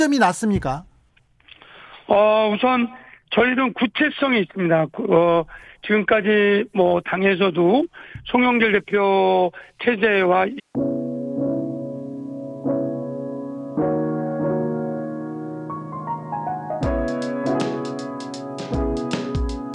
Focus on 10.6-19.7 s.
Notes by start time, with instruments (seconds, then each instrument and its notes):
10.75 upright piano C#3 B3 E4
10.80 upright piano C#5
11.36 upright piano C#3 B3 D#4
11.41 upright piano C#5
11.46 upright piano E4
12.64 upright piano C#3 B3 E4
12.68 upright piano C#5
13.77 upright piano D#3 A#3 F#4
13.82 upright piano C#5
14.39 upright piano D#3 A#3 F4
14.44 upright piano C#5
14.49 upright piano F#4
15.70 upright piano C#6
15.92 upright piano C6
16.07 upright piano A#5
16.32 upright piano G#5
16.46 upright piano F#5
16.70 upright piano D#5
16.81 upright piano C#3 B3 E4, kick, closed hi-hat
16.86 upright piano C#5
17.08 closed hi-hat
17.22 closed hi-hat
17.44 upright piano C#3 B3 E4, closed hi-hat
17.48 upright piano F#4
17.55 upright piano G#4
17.60 snare, closed hi-hat
17.85 closed hi-hat
17.99 closed hi-hat
18.20 closed hi-hat
18.34 closed hi-hat
18.58 snare, closed hi-hat
18.71 upright piano C#3 B3 E4, kick, closed hi-hat
18.75 upright piano G#4
18.97 closed hi-hat
19.11 snare, closed hi-hat
19.35 kick, closed hi-hat
19.49 closed hi-hat